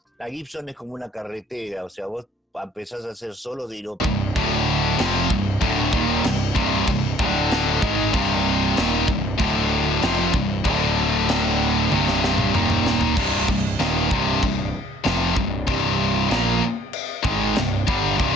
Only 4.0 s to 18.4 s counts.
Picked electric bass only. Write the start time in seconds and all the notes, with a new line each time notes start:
4.05 C1
4.36 D1
5.00 F1
5.30 C1
5.62 D1
5.93 D#1
6.25 C1
6.56 C1
6.88 C1
7.19 D1
7.82 G#1
8.14 C1
8.78 D#1
9.08 C1
9.40 D1
10.03 F1
10.34 C1
10.65 D1
11.91 C1
12.55 D#1
13.17 C1
13.48 C1
13.80 D#1
14.12 C1
14.43 C1
15.06 F1
15.37 C1
15.68 C1
16.31 A#1
17.24 G#1
17.57 C1
17.88 G1
18.20 C1